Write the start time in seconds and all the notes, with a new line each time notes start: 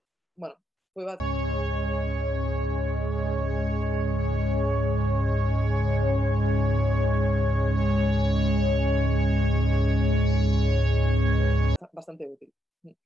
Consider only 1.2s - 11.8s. Already playing: C#2 G#2 G#3 C#4 C#5
5.59 C#5
10.80 B4